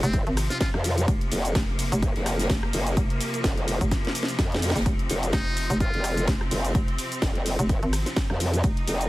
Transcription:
Already playing: C3 F3 C4
0.03 F1 C4, closed hi-hat, shaker
0.13 D#1, kick, closed hi-hat, ride, shaker
0.27 G#1, closed hi-hat
0.37 cross-stick, closed hi-hat, open hi-hat, ride, shaker
0.50 F4, snare, closed hi-hat, shaker
0.61 F4, kick, snare, closed hi-hat, ride, shaker
0.74 F2, cross-stick, closed hi-hat
0.84 closed hi-hat, open hi-hat, ride, shaker
0.98 closed hi-hat, shaker
1.08 F1 A#3, kick, closed hi-hat, ride, shaker
1.21 closed hi-hat
1.32 F1, closed hi-hat, open hi-hat, ride, shaker
1.45 closed hi-hat, shaker
1.55 F1, kick, snare, closed hi-hat, ride, shaker
1.69 closed hi-hat
1.79 closed hi-hat, open hi-hat, ride, shaker
1.92 F1, closed hi-hat, shaker
2.02 D#1, kick, closed hi-hat, ride, shaker
2.16 F1, snare, closed hi-hat
2.26 cross-stick, snare, closed hi-hat, open hi-hat, ride, shaker
2.39 snare, closed hi-hat, shaker
2.50 F1, kick, snare, closed hi-hat, ride, shaker
2.63 cross-stick, closed hi-hat
2.73 F#1, open hi-hat, ride, shaker
2.87 closed hi-hat, shaker
2.97 F1, kick, closed hi-hat, ride, shaker
3.10 closed hi-hat
3.21 closed hi-hat, open hi-hat, ride, shaker
3.34 closed hi-hat, shaker
3.44 F1, kick, snare, closed hi-hat, ride, shaker
3.57 closed hi-hat
3.68 closed hi-hat, open hi-hat, ride, shaker
3.81 F1, kick, closed hi-hat, shaker
3.91 kick, snare, closed hi-hat, ride, shaker
4.05 snare, closed hi-hat
4.15 closed hi-hat, open hi-hat, ride, shaker
4.23 snare
4.28 closed hi-hat, shaker
4.39 F2, kick, snare, closed hi-hat, ride, shaker
4.52 snare, closed hi-hat
4.62 snare, closed hi-hat, open hi-hat, ride, shaker
4.68 snare, closed hi-hat
4.75 F#1, snare, closed hi-hat, shaker
4.81 snare, closed hi-hat
4.85 F1 C4, kick, closed hi-hat, ride, shaker
4.99 closed hi-hat
5.10 F1, closed hi-hat, open hi-hat, ride, shaker
5.23 closed hi-hat, shaker
5.32 F1 D#4, kick, snare, closed hi-hat, ride, shaker
5.57 closed hi-hat, open hi-hat, ride, shaker
5.70 F1, closed hi-hat, shaker
5.80 D#1 F4, kick, closed hi-hat, ride, shaker
5.93 F1, snare, closed hi-hat
6.04 cross-stick, closed hi-hat, open hi-hat, ride, shaker
6.17 closed hi-hat, shaker
6.28 F1, kick, snare, closed hi-hat, ride, shaker
6.41 cross-stick, closed hi-hat
6.51 F#1, open hi-hat, ride, shaker
6.65 closed hi-hat, shaker
6.74 F1, kick, closed hi-hat, ride, shaker
6.88 closed hi-hat
6.98 closed hi-hat, open hi-hat, ride, shaker
7.12 closed hi-hat, shaker
7.22 F1, kick, snare, closed hi-hat, ride, shaker
7.35 closed hi-hat
7.45 closed hi-hat, open hi-hat, ride, shaker
7.59 F1, closed hi-hat, shaker
7.69 D#1, kick, closed hi-hat, ride, shaker
7.83 G#1, closed hi-hat
7.93 cross-stick, closed hi-hat, open hi-hat, ride, shaker
8.06 snare, closed hi-hat, shaker
8.16 kick, snare, closed hi-hat, ride, shaker
8.30 F2, cross-stick, closed hi-hat
8.40 closed hi-hat, open hi-hat, ride, shaker
8.53 closed hi-hat, shaker
8.63 F1 D#4, kick, closed hi-hat, ride, shaker
8.77 closed hi-hat
8.88 F1, closed hi-hat, open hi-hat, ride, shaker
9.01 closed hi-hat, shaker

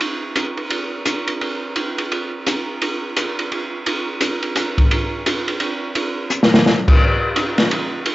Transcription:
0.01 ride
0.35 hi-hat pedal, ride
0.57 ride
0.70 ride
1.05 hi-hat pedal, ride
1.27 ride
1.41 ride
1.76 ride
1.98 ride
2.12 ride
2.46 hi-hat pedal, ride
2.82 ride
3.16 hi-hat pedal, ride
3.38 ride
3.51 ride
3.86 ride
4.21 hi-hat pedal, ride
4.42 ride
4.56 hi-hat pedal, ride
4.78 kick, ride
4.91 ride
5.26 hi-hat pedal, ride
5.48 ride
5.60 ride
5.95 ride
6.30 hi-hat pedal
6.43 snare
6.54 snare
6.66 snare
6.88 kick, crash
7.36 hi-hat pedal, ride
7.58 snare, ride
7.71 ride
8.06 ride

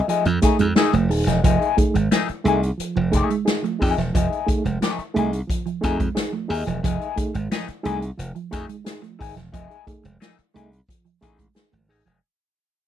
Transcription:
0.08 F3 A3 D#4 G#4, closed hi-hat
0.25 F2 F3, muted clean electric guitar stroke, closed hi-hat
0.42 A3 D#4 G#4, kick, snare, closed hi-hat
0.59 F2 G#3 D#4 G#4, muted clean electric guitar stroke, closed hi-hat
0.76 A3 D#4 G#4, snare
0.93 F1 F3 A3, closed hi-hat
1.10 D#1 D#4 G#4, muted clean electric guitar stroke, open hi-hat
1.27 E1 F3 A3 D#4 G#4, snare, closed hi-hat
1.43 F1 F3 A3 D#4 G#4, kick, closed hi-hat
1.61 D#4 G#4, closed hi-hat
1.77 A3 D#4 G#4, muted clean electric guitar stroke, kick, closed hi-hat
1.94 G#1 G#3, muted clean electric guitar stroke, closed hi-hat
2.11 F3 A3 D#4 G#4, snare, closed hi-hat
2.28 muted clean electric guitar stroke, muted slap bass stroke, closed hi-hat
2.44 C2 A3 D#4 G#4, closed hi-hat
2.61 D#4 G#4, muted clean electric guitar stroke, closed hi-hat
2.78 F3, muted slap bass stroke, muted clean electric guitar stroke, closed hi-hat
2.96 F1 F3, muted clean electric guitar stroke
3.11 A3 D#4 G#4, muted clean electric guitar stroke, kick, closed hi-hat
3.15 D#4 G#4
3.28 G#3 D#4 G#4, muted clean electric guitar stroke, closed hi-hat
3.45 D#4 G#4, snare, closed hi-hat
3.62 F3 A3, muted clean electric guitar stroke, closed hi-hat
3.79 F2 A3 D#4 G#4, muted clean electric guitar stroke, kick, open hi-hat
3.83 G#4
3.98 E1 F3, muted clean electric guitar stroke, snare, closed hi-hat
4.13 F1 F3 A3 D#4 G#4, kick, closed hi-hat
4.30 D#4 G#4, closed hi-hat
4.47 A3 D#4 G#4, muted clean electric guitar stroke, kick, closed hi-hat
4.65 F1 G#3, muted clean electric guitar stroke, closed hi-hat
4.81 F3 A3 D#4 G#4, snare, closed hi-hat
4.99 muted slap bass stroke, muted clean electric guitar stroke, closed hi-hat
5.14 C2 A3 D#4 G#4, closed hi-hat
5.18 D#4 G#4
5.31 D#4 G#4, muted clean electric guitar stroke, closed hi-hat
5.47 F3, muted clean electric guitar stroke, kick, closed hi-hat
5.66 F3, muted clean electric guitar stroke, closed hi-hat
5.81 F2 A3 D#4 G#4, muted clean electric guitar stroke, kick, snare, closed hi-hat
5.98 G#3 D#4 G#4, muted clean electric guitar stroke, kick, closed hi-hat
6.15 D#4 G#4, muted clean electric guitar stroke, snare, closed hi-hat
6.32 F3 A3, muted clean electric guitar stroke
6.48 D#2 A3 D#4 G#4, muted clean electric guitar stroke, open hi-hat
6.66 E1 F3 A3 D#4 G#4, closed hi-hat
6.83 F1 F3 A3 D#4 G#4, kick, closed hi-hat
6.99 D#4 G#4, closed hi-hat
7.16 A3 D#4 G#4, muted clean electric guitar stroke, kick, closed hi-hat
7.34 G#1 G#3, muted clean electric guitar stroke, closed hi-hat
7.50 F3 A3 D#4 G#4, snare, closed hi-hat
7.68 muted clean electric guitar stroke, muted slap bass stroke, closed hi-hat
7.83 C2 A3 D#4 G#4, closed hi-hat
8.01 D#4 G#4, muted clean electric guitar stroke, closed hi-hat
8.18 F1 F3, muted clean electric guitar stroke, closed hi-hat
8.35 F3, muted clean electric guitar stroke, closed hi-hat
8.51 F2 A3 D#4 G#4, muted clean electric guitar stroke, kick, snare, closed hi-hat
8.67 G#3 D#4 G#4, muted clean electric guitar stroke, closed hi-hat
8.84 D#4 G#4, snare, closed hi-hat
9.02 F3 A3, muted clean electric guitar stroke, closed hi-hat
9.19 G#1 A3 D#4 G#4, muted clean electric guitar stroke, kick, open hi-hat
9.36 E1 F3, muted clean electric guitar stroke, snare, closed hi-hat
9.52 F1 F3 A3 D#4 G#4, kick, closed hi-hat
9.70 D#4 G#4, closed hi-hat
9.87 A3 D#4 G#4, muted clean electric guitar stroke, kick, closed hi-hat
10.04 F1 G#3, muted clean electric guitar stroke, closed hi-hat
10.20 F3 A3 D#4 G#4, snare, closed hi-hat
10.38 muted clean electric guitar stroke, muted slap bass stroke, closed hi-hat
10.54 C2 A3 D#4 G#4, closed hi-hat
10.73 closed hi-hat
10.89 F3, muted clean electric guitar stroke, kick, closed hi-hat
11.05 F3, muted clean electric guitar stroke, closed hi-hat
11.21 A1 A3 D#4 G#4, kick, snare, closed hi-hat
11.38 G#3 D#4 G#4, muted clean electric guitar stroke, kick, closed hi-hat
11.55 D#4 G#4, muted clean electric guitar stroke, snare, closed hi-hat
11.72 G#1 F3 A3, muted clean electric guitar stroke, closed hi-hat
11.88 A1 A3 D#4 G#4, muted clean electric guitar stroke, open hi-hat
12.05 E1 F3 A3 D#4 G#4, closed hi-hat

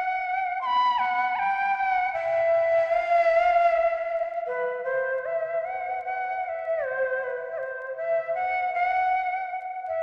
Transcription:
Already playing: F#5
0.61 C6
0.66 B5
0.99 F#5
1.36 G5 B5
1.75 F#5
2.13 E5
2.94 F5
3.16 E5
3.39 F5
3.61 E5
4.47 B4
4.84 C5
5.25 E5
5.64 F#5
6.04 F#5
6.44 F#5
6.49 E5
6.84 C5
7.24 B4
7.51 E5
7.58 C5
7.97 E5
8.35 F#5
8.74 F#5
9.88 E5

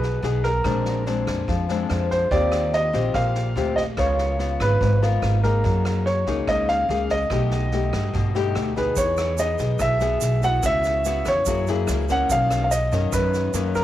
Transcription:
Already playing: B1 B2 B3 D#4 G#4 B4
0.03 snare
0.22 B1 B3 D#4 G#4, snare
0.44 A#4, kick, snare
0.64 A#1 A#2 G#3 C4 D4, kick, cross-stick, snare
0.85 snare
1.06 G#3 C4 D4, snare
1.27 F2, kick, cross-stick, snare
1.48 F2 F3, kick, snare
1.69 G#3 C4 D4, snare
1.90 F2, cross-stick, snare
2.10 C5, kick, snare
2.31 D#2 D#3 C4 F4 G4 D5, kick, snare
2.52 cross-stick, snare
2.73 D#5, snare
2.93 A#1 C4 F4 G4, kick, snare
3.14 A#1 A#2 F5, kick, cross-stick, snare
3.35 snare
3.56 D2 C4 F4 G4, snare
3.76 D#5, kick, snare
3.97 C#2 C#3 B3 F4 A#4 C#5, kick, cross-stick, snare
4.18 snare
4.39 B3 F4, snare
4.60 G#1 B4, kick, cross-stick, snare
4.81 G#1 G#2, kick, snare
5.02 B3 F4 A#4, snare
5.22 G#1, cross-stick, snare
5.43 A#3 D#4 G#4 A#4, kick, snare
5.64 F#2 F#3, kick, snare
5.85 cross-stick, snare
6.06 C#5, snare
6.26 C#2 A#3 D#4 G#4, kick, snare
6.47 C#2 C#3 D#5, kick, cross-stick, snare
6.68 F5, snare
6.89 C#2 A#3 D#4 G#4, snare
7.09 D#5, kick, snare
7.30 B1 B2 A3 D#4 G4, kick, cross-stick, snare
7.51 snare
7.71 A3 D#4 G4, snare
7.93 G2, kick, cross-stick, snare
8.13 G2 B2, kick, snare
8.35 A3 D#4 G4, snare
8.55 D2, cross-stick, snare
8.76 B3 D#4 G#4 B4, kick, snare
8.96 E2 E3 C#5, kick, snare, shaker
9.17 cross-stick, snare, shaker
9.38 B3 D#4 G#4 D#5, snare, shaker
9.59 B1, kick, snare, shaker
9.79 B1 B2 E5, kick, cross-stick, snare, shaker
10.00 B3 G#4, snare, shaker
10.21 B1, snare, shaker
10.42 B3 E4 F#4 F#5, kick, snare, shaker
10.63 C#2 C#3 E5, kick, cross-stick, snare, shaker
10.84 snare, shaker
11.05 B3 E4 F#4, snare, shaker
11.25 E2 C#5, kick, cross-stick, snare, shaker
11.46 F#2 F#3 A#3 E4 G#4, kick, snare, shaker
11.67 A#3 E4 G#4, snare, shaker
11.87 C#2, cross-stick, snare, shaker
12.09 D#3 A#3 C#4 F#5, kick, snare, shaker
12.29 B1 B2 F5, kick, snare, shaker
12.50 cross-stick, snare, shaker
12.64 F5
12.71 D#5, snare, shaker
12.92 F#2 D#3 C#4, kick, snare, shaker
13.12 F#2 B4, kick, cross-stick, snare, shaker
13.33 snare, shaker
13.53 F#2 D#3 A#3 C#4, snare, shaker
13.75 A#4, kick, snare, shaker

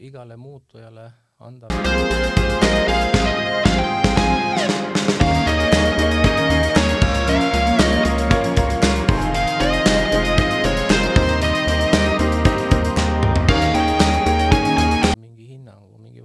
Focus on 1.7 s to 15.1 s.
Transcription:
Already playing: F3 G#3 C4 F4 G4 G#4 C5 F5 C6
1.72 closed hi-hat
1.84 C2 F3 G#3 A#3 C4 F4 G#4 A#4 C5, closed hi-hat
1.98 closed hi-hat
2.10 A#1 G#3 C4 F4 G#4, closed hi-hat
2.24 closed hi-hat
2.36 A#1 G#3 C4 F4 G4 G#4, kick, closed hi-hat
2.50 closed hi-hat
2.61 A#1 G#3 A#3 C4 F4 A#4 D#5, snare, clap, tambourine
2.75 closed hi-hat
2.87 A#1 G#3 C4 F4 G#4 F5, open hi-hat
3.01 closed hi-hat
3.13 A#1 F3 G#3 C4 F4 G#4, kick, snare, crash
3.26 D#5
3.65 A#1 F3 G#3 C4 F4 G#4 F5, kick, snare
3.78 G5
4.03 A#1 F3 G#3 C4 F4 G#4, kick, snare
4.16 A#1 F3 G#3 C4 F4 G#4 G#5, kick, snare, crash
4.57 snare
4.69 snare
4.95 snare
5.08 snare
5.20 D#2 D#3 A#3 C#4 D#4 G#4 A#4 D#5 F5 G#5 C#6, kick, crash
5.35 closed hi-hat
5.46 D#2 A#3 C#4 D#4 G#4 C#5 D#5, closed hi-hat
5.59 A#3 G#4 C#5, closed hi-hat
5.71 D#2 D#3 A#3 C#4 D#4 G#4 A#4, snare, clap, tambourine
5.85 closed hi-hat
5.98 D#2 A#3 C#4 D#4 G#4 A#4, closed hi-hat
6.11 closed hi-hat
6.23 D#3 A#3 C#4 D#4 G#4 A#4 D#5, kick, closed hi-hat
6.37 D#3 C#4 A#4, closed hi-hat
6.50 D#2 D#3 A#3 C#4 D#4 G#4 A#4, closed hi-hat
6.63 closed hi-hat
6.76 D#2 A#3 C#4 D#4 G#4 A#4 C#5, snare, clap, tambourine
6.89 closed hi-hat
7.01 C#2 A#2 F3 A#3 C#4 F4 A#4 C#5 F5, kick, crash
7.14 closed hi-hat
7.27 F3 C#4 A#4 F5, closed hi-hat
7.41 closed hi-hat
7.53 C#2 A#3 C#4 F4 A#4 C#5, closed hi-hat
7.66 A#3 F4 C#5, closed hi-hat
7.79 C#2 A#2 F3 A#3 C#4 F4 A#4 D#5, snare, clap, tambourine
7.93 closed hi-hat
8.05 C#2 A#3 C#4 F4 A#4 D#5, closed hi-hat
8.18 closed hi-hat
8.30 A#2 F3 A#3 C#4 F4 A#4 C#5, kick, closed hi-hat
8.44 F3 C#4 A#4, closed hi-hat
8.56 C#2 G#3 A#3 C#4 F4 G#4 A#4 C#5, kick, closed hi-hat
8.70 closed hi-hat
8.82 C#2 A#3 C#4 F4 A#4 C#5 F5, snare, clap, tambourine
8.96 closed hi-hat
9.08 F1 D#3 F3 C4 D#4 F4 G#4 C5 D#5 F5 C6, kick, open hi-hat
9.17 G#5
9.22 closed hi-hat
9.34 D#3 F5, closed hi-hat
9.48 closed hi-hat
9.59 F1 C4 D#4 F4 G#4 C5 D#5, closed hi-hat
9.73 closed hi-hat
9.86 F1 F3 C4 D#4 F4 G#4 C5, snare, clap, tambourine
9.99 closed hi-hat
10.12 F1 G#3 C4 D#4 F4 G#4 D#5, closed hi-hat
10.25 closed hi-hat
10.38 F3 C4 D#4 F4 G#4 D#5, kick, closed hi-hat
10.51 closed hi-hat
10.64 F1 G#3 C4 D#4 F4 G#4 C5 C#5, closed hi-hat
10.77 closed hi-hat
10.89 F1 C4 D#4 F4 G#4 A#4 C5, snare, clap, tambourine
11.03 closed hi-hat
11.15 D#2 C3 D#3 G3 C4 D#4 G4 A#4 C5 A#5, kick, open hi-hat
11.29 closed hi-hat
11.42 D#3 D#5, closed hi-hat
11.55 closed hi-hat
11.67 D#2 C4 D#4 G4 A#4 C5, closed hi-hat
11.81 closed hi-hat
11.93 D#2 C3 G3 C4 D#4 G4 A#4 D#5, snare, clap, tambourine
12.06 closed hi-hat
12.19 D#2 A#3 C4 D#4 G4 A#4 D#5, closed hi-hat
12.32 closed hi-hat
12.43 C3 G3 C4 D#4 G4 A#4 D#5, kick, closed hi-hat
12.50 C4
12.58 closed hi-hat
12.71 D#2 A#3 C4 D#4 G4 A#4 C5, kick, closed hi-hat
12.84 closed hi-hat
12.97 D#2 G4 D#5 C6, snare, clap
13.10 A#5
13.23 C#2 C4 A#4 G5, mid tom
13.35 G4 D#5, floor tom
13.48 D#2 D#3 A#3 C#4 D#4 G#4 A#4 C#5 F5 A#5 C#6, kick, crash
13.62 closed hi-hat
13.74 D#2 C#4 D#4 G#4 A#4 C#5 G5, closed hi-hat
13.87 A#3 G#4 C#5, closed hi-hat
13.99 D#2 D#3 A#3 C#4 D#4 G#4 A#4 D#5, snare, clap, tambourine
14.14 closed hi-hat
14.25 D#2 A#3 C#4 D#4 G#4 A#4 C#5, closed hi-hat
14.39 closed hi-hat
14.51 D#3 A#3 C#4 D#4 G#4 A#4 C#5 G#5, kick, closed hi-hat
14.65 D#3 C#4 A#4, closed hi-hat
14.77 D#2 D#3 A#3 C#4 D#4 G#4 A#4 D#5 G#5, closed hi-hat
14.91 closed hi-hat
15.03 D#2 C#4 D#4 G#4 A#4 C#5 G5, snare, clap, tambourine

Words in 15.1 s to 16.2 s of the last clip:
mingi hinnangu, mingi